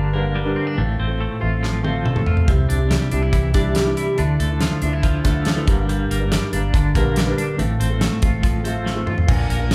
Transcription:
Already playing: G1 G2 D3 G3 A#3 D4 A#4
0.13 G2 D3 G3 A#3 D4 A#4
0.35 G3
0.45 G2 D3 G3 A#3 D4 A#4
0.56 C4
0.67 D4
0.75 A1 A2 A3 C4 F4 A4
0.99 A1 C4
1.07 C4 F4 A4
1.20 A3
1.39 A1 A3 C4 F4 A4
1.63 F3, snare
1.83 A3 C4 F4 A4, high tom
2.05 A3, mid tom
2.15 A3 C4 F4 A4, mid tom
2.26 F4, floor tom
2.37 floor tom
2.47 C2 C3 G3 D4 E4 G4, kick, closed hi-hat
2.69 C2 D4, closed hi-hat
2.79 D4 E4 G4
2.90 G3, snare, closed hi-hat
3.09 C2 G3 D4 E4 G4, closed hi-hat
3.22 E4
3.33 E3, kick, closed hi-hat
3.52 C3 G3 D4 E4 G4, kick, snare, closed hi-hat
3.75 G3, snare, closed hi-hat
3.85 C3 G3 D4 E4 G4
3.97 E4, closed hi-hat
4.16 D2 D3 F3 D4 E4 A4, closed hi-hat
4.40 D2 A3, closed hi-hat
4.49 D4 E4 A4
4.61 F3, snare, closed hi-hat
4.81 D2 F3 D4 E4 A4, closed hi-hat
4.93 E4
5.03 F3, kick, closed hi-hat
5.23 D3 F3 A3 D4 E4 A4, kick, snare, closed hi-hat
5.45 F3, snare, closed hi-hat
5.56 D3 F3 D4 E4 A4
5.66 G1 G2 D3 G3 A#3 D4 A#4, kick, closed hi-hat
5.89 G2, closed hi-hat
6.10 G1 A#3, closed hi-hat
6.20 G3 A#3 D4 A#4
6.32 G3, snare, closed hi-hat
6.52 G1 G3 A#3 D4 A#4, closed hi-hat
6.74 G1 D3, kick, closed hi-hat
6.94 A#1 G2 D3 G3 A#3 D4 A#4, kick, closed hi-hat
7.16 G3, snare, closed hi-hat
7.26 G2 D3 G3 A#3 D4 A#4
7.38 D4, closed hi-hat
7.57 A1 A2 A3 C4 F4 A4, closed hi-hat
7.80 A1 C4, closed hi-hat
7.90 C4 F4 A4
8.01 A3, snare, closed hi-hat
8.22 A1 A3 C4 F4 A4, kick, closed hi-hat
8.43 F3, kick, closed hi-hat
8.64 A3 C4 F4 A4, closed hi-hat
8.86 A3, snare
8.96 A3 C4 F4 A4
9.07 F4, mid tom
9.18 floor tom
9.28 A#1 A#2 D3 F3 A#3 D4 A#4, kick, crash
9.50 A#1 A#3, closed hi-hat
9.59 F3 A#3 D4 A#4
9.71 snare, closed hi-hat

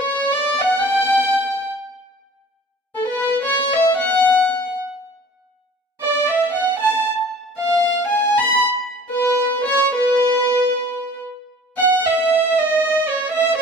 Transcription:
Already playing: C#5
0.33 D5
0.60 F#5
0.84 G5
2.96 A4
3.06 B4
3.45 C#5
3.74 E5
3.96 F#5
6.02 D5
6.29 E5
6.53 F#5
6.79 A5
7.59 F5
8.09 G#5
8.38 B5
9.10 B4
9.64 C#5
9.95 B4
11.79 F#5
12.06 E5
12.59 D#5
13.10 C#5
13.33 E5
13.57 C#5

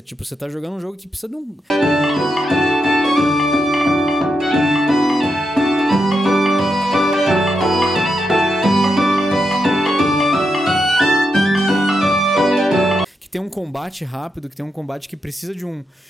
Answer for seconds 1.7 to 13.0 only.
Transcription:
Already playing: D4 G4 B4
1.70 G3 G4
1.79 D2 D3 A3 A4 A5, bodhran
2.04 bodhran
2.10 C#6
2.14 B3 D4 E4 F#4 B4 B5, bodhran
2.37 bodhran
2.44 G5 A5
2.50 A3 D4 E4 F#4 A4, bodhran
2.62 bodhran
2.83 A3 D4 E4 F#4 A4 A5, bodhran
3.03 C#4 C#5 C#6
3.16 D2 D3 D4 D5 D6, bodhran
3.40 bodhran
3.52 D4 E4 F#4, bodhran
3.74 bodhran
3.81 bodhran
3.85 D4 E4 F#4, bodhran
3.98 bodhran
4.08 bodhran
4.20 D4 E4 F#4, bodhran
4.40 F#3 F#4 F#5
4.52 D2 D3 A3 A4 A5, bodhran
4.75 bodhran
4.87 B3 D4 E4 F#4 B4 B5, bodhran
5.10 bodhran
5.20 A3 A4 A5, bodhran
5.34 bodhran
5.54 A3 D4 E4 F#4 A4 A5, bodhran
5.79 A3
5.89 G1 G3 B3 B4 B5, bodhran
6.11 C#4 C#5 C#6, bodhran
6.24 D4 G4 B4 D5 D6, bodhran
6.46 bodhran
6.58 B3 B4 B5, bodhran
6.70 B3, bodhran
6.82 B3
6.91 D4 G4 B4 D5 D6, bodhran
7.13 G3 G4 G5
7.26 F#1 F#3 A3 A4 A5, bodhran
7.47 bodhran
7.56 C#5 C#6
7.60 B3 E4 F#4 A4 B4 B5, bodhran
7.72 B3
7.82 B3, bodhran
7.95 A3 A4 A5, bodhran
8.06 B5, bodhran
8.18 A3 G4 A4 A5
8.29 A3 E4 F#4 A4 A5, bodhran
8.63 G1 G3 B3 B4 B5, bodhran
8.84 C#4, bodhran
8.96 D4 G4 B4 D5 D6, bodhran
9.18 bodhran
9.31 B3 B4 B5, bodhran
9.41 bodhran
9.51 B3, bodhran
9.64 A3 D4 G4 A4 B4 A5, bodhran
9.85 C#4 C#5 C#6, bodhran
9.98 D2 D3 D4 D5 D6, bodhran
10.20 D4, bodhran
10.32 D4 E4 F#4 E5 E6, bodhran
10.55 bodhran
10.66 F#4 F#5 F#6, bodhran
10.78 bodhran
10.87 G5
10.97 D4 E4 F#4 A5 B5 A6, bodhran
11.02 A4
11.33 G1 G3 G4 G5 G6, bodhran
11.46 A6
11.55 G4 G5 G6, bodhran
11.68 D4 F#4 B4 F#5 F#6, bodhran
11.89 E5 E6, bodhran
12.01 D4 D5 D6, bodhran
12.12 bodhran
12.35 B3 D4 G4 B4 B5, bodhran
12.52 A5
12.57 G3 G4 G5
12.70 F#1 F#3 A3 A4 A5, bodhran
12.91 bodhran
12.99 C#6

